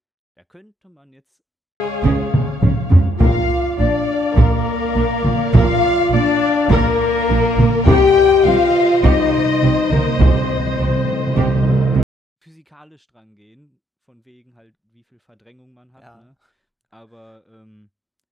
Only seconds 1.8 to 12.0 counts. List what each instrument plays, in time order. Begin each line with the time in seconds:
Already playing: french horn section G#3, flute section G#4, violin section G#4 F5, viola section C#5
2.04 double bass section C#2, cello section C#3, viola section G#4, taiko
2.34 taiko mid
2.61 double bass section C#2, cello section C#3, viola section C#4, taiko low-mid
2.91 double bass section C#2, cello section C#3, viola section F4, taiko low
3.18 double bass section A#1, cello section A#2, french horn section F4, viola section A#4 D5, flute section F5, violin section F5, taiko
3.78 double bass section A#1, cello section A#2, french horn section D4, viola section D4, flute section D5, violin section D5
4.36 double bass section A#1, cello section A#2, french horn section A#3, flute section A#4, viola section A#4, violin section A#4, taiko
4.95 double bass section A#1, cello section A#2, viola section D4
5.24 double bass section A#1, cello section A#2, viola section F4, taiko mid
5.51 double bass section A#1, cello section A#2, french horn section F4, viola section A#4, flute section F5, violin section F5, taiko
6.11 double bass section A#1, cello section A#2, french horn section D4, viola section D4, flute section D5, violin section D5
6.69 double bass section A#1, cello section A#2, french horn section A#3, flute section A#4, violin section A#4, viola section A#4, taiko
7.29 double bass section A#1, cello section A#2, viola section D4
7.57 double bass section A#1, cello section A#2, viola section F4, taiko mid
7.86 double bass section C2, cello section C3, french horn section G4, viola section G4 C5, violin section D#5 G5, flute section G5, taiko
7.95 timpani C3
8.03 timpani C3
8.10 timpani C3
8.24 timpani C3
8.32 timpani C3
8.40 timpani C3
8.44 double bass section C2, cello section C3, viola section C4, french horn section F4, flute section F5, violin section F5
8.55 timpani C3
8.64 timpani C3
8.70 timpani C3
8.79 timpani C3
8.86 timpani C3
8.94 timpani C3
9.00 double bass section C2, timpani C3, cello section C3, french horn section D#4, violin section D#5, flute section D#5
9.05 timpani C3, viola section G4, taiko
9.15 timpani C3
9.23 timpani C3
9.31 timpani C3
9.38 timpani C3
9.45 timpani C3
9.53 timpani C3
9.62 double bass section C2, cello section C3, timpani C3, viola section C4
9.68 timpani C3
9.77 timpani C3
9.84 timpani C3
9.90 double bass section C2, cello section C3, timpani C3, french horn section A#3, viola section D#4, violin section A#4, flute section A#4, taiko mid
9.99 timpani C3
10.07 timpani C3
10.15 timpani C3, violin section C5
10.19 double bass section C2, cello section C3, timpani C3, french horn section C4, viola section G4, flute section C5, taiko
10.29 timpani C3
10.36 timpani C3
10.45 timpani C3
10.52 timpani C3
10.59 timpani C3
10.66 timpani C3
10.74 timpani C3
10.78 double bass section C2, cello section C3, timpani C3, viola section C4
10.88 timpani C3
10.96 timpani C3
11.05 timpani C3
11.11 timpani C3
11.19 timpani C3
11.27 timpani C3
11.34 double bass section C2, timpani C3, cello section C3, viola section G4, taiko
11.39 timpani C3
11.48 timpani C3
11.56 timpani C3
11.63 timpani C3
11.69 timpani C3
11.77 timpani C3
11.85 timpani C3
11.92 double bass section C2, timpani C3, cello section C3, viola section C4
11.99 timpani C3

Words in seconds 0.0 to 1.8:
Da könnte man jetzt